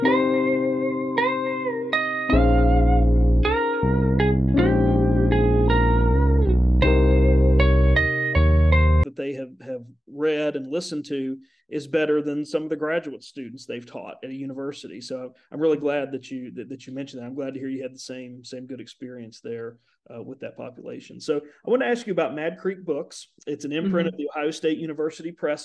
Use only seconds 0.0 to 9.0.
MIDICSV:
0, 0, Header, 1, 4, 480
1, 0, Start_track
1, 0, Tempo, 754717
1, 27, Time_signature, 6, 3, 24, 8
1, 5746, End_track
2, 0, Start_track
2, 0, Title_t, "Lead electric guitar"
2, 0, Program_c, 0, 29
2, 33, Note_on_c, 0, 72, 76
2, 742, Note_off_c, 0, 72, 0
2, 749, Note_on_c, 0, 72, 74
2, 1080, Note_off_c, 0, 72, 0
2, 1080, Note_on_c, 0, 70, 74
2, 1202, Note_off_c, 0, 70, 0
2, 1228, Note_on_c, 0, 75, 77
2, 1461, Note_on_c, 0, 77, 77
2, 1474, Note_off_c, 0, 75, 0
2, 1918, Note_off_c, 0, 77, 0
2, 2194, Note_on_c, 0, 70, 67
2, 2667, Note_off_c, 0, 70, 0
2, 2670, Note_on_c, 0, 68, 64
2, 2734, Note_off_c, 0, 68, 0
2, 2918, Note_on_c, 0, 67, 73
2, 3367, Note_off_c, 0, 67, 0
2, 3383, Note_on_c, 0, 68, 66
2, 3621, Note_off_c, 0, 68, 0
2, 3624, Note_on_c, 0, 70, 72
2, 4140, Note_off_c, 0, 70, 0
2, 4339, Note_on_c, 0, 72, 86
2, 4829, Note_off_c, 0, 72, 0
2, 4832, Note_on_c, 0, 73, 82
2, 5062, Note_off_c, 0, 73, 0
2, 5065, Note_on_c, 0, 75, 89
2, 5308, Note_off_c, 0, 75, 0
2, 5310, Note_on_c, 0, 73, 82
2, 5532, Note_off_c, 0, 73, 0
2, 5548, Note_on_c, 0, 72, 82
2, 5746, Note_off_c, 0, 72, 0
2, 5746, End_track
3, 0, Start_track
3, 0, Title_t, "Reed electric piano"
3, 0, Program_c, 1, 4
3, 0, Control_c, 1, 64, 127
3, 15, Note_on_c, 1, 60, 50
3, 26, Note_on_c, 1, 63, 47
3, 37, Note_on_c, 1, 67, 48
3, 49, Note_on_c, 1, 72, 59
3, 1435, Note_off_c, 1, 60, 0
3, 1441, Note_off_c, 1, 63, 0
3, 1446, Note_off_c, 1, 67, 0
3, 1453, Note_off_c, 1, 72, 0
3, 1457, Note_on_c, 1, 60, 38
3, 1467, Note_on_c, 1, 63, 46
3, 1476, Control_c, 1, 64, 0
3, 1480, Note_on_c, 1, 68, 48
3, 1490, Note_on_c, 1, 72, 55
3, 1499, Note_on_c, 1, 61, 52
3, 1503, Note_off_c, 1, 60, 0
3, 1600, Control_c, 1, 64, 127
3, 2880, Note_off_c, 1, 61, 0
3, 2881, Note_off_c, 1, 63, 0
3, 2888, Note_off_c, 1, 68, 0
3, 2888, Note_on_c, 1, 61, 53
3, 2893, Note_off_c, 1, 72, 0
3, 2899, Note_on_c, 1, 63, 51
3, 2913, Note_on_c, 1, 56, 48
3, 2923, Note_on_c, 1, 72, 58
3, 4312, Note_off_c, 1, 61, 0
3, 4318, Note_off_c, 1, 63, 0
3, 4324, Note_off_c, 1, 56, 0
3, 4329, Note_off_c, 1, 72, 0
3, 4332, Note_on_c, 1, 48, 52
3, 4344, Note_on_c, 1, 63, 52
3, 4355, Control_c, 1, 64, 0
3, 4356, Note_on_c, 1, 67, 51
3, 4371, Note_on_c, 1, 70, 60
3, 4461, Control_c, 1, 64, 127
3, 5746, Note_off_c, 1, 48, 0
3, 5746, Note_off_c, 1, 63, 0
3, 5746, Note_off_c, 1, 67, 0
3, 5746, Note_off_c, 1, 70, 0
3, 5746, End_track
4, 0, Start_track
4, 0, Title_t, "Analog synth bass"
4, 0, Program_c, 2, 38
4, 1479, Note_on_c, 2, 34, 99
4, 2167, Note_off_c, 2, 34, 0
4, 2200, Note_on_c, 2, 36, 39
4, 2244, Note_off_c, 2, 36, 0
4, 2432, Note_on_c, 2, 36, 83
4, 2884, Note_off_c, 2, 36, 0
4, 2910, Note_on_c, 2, 34, 99
4, 3878, Note_on_c, 2, 37, 86
4, 3887, Note_off_c, 2, 34, 0
4, 4089, Note_off_c, 2, 37, 0
4, 4115, Note_on_c, 2, 35, 87
4, 4327, Note_off_c, 2, 35, 0
4, 4356, Note_on_c, 2, 36, 92
4, 5046, Note_off_c, 2, 36, 0
4, 5080, Note_on_c, 2, 39, 42
4, 5124, Note_off_c, 2, 39, 0
4, 5314, Note_on_c, 2, 39, 85
4, 5746, Note_off_c, 2, 39, 0
4, 5746, End_track
0, 0, End_of_file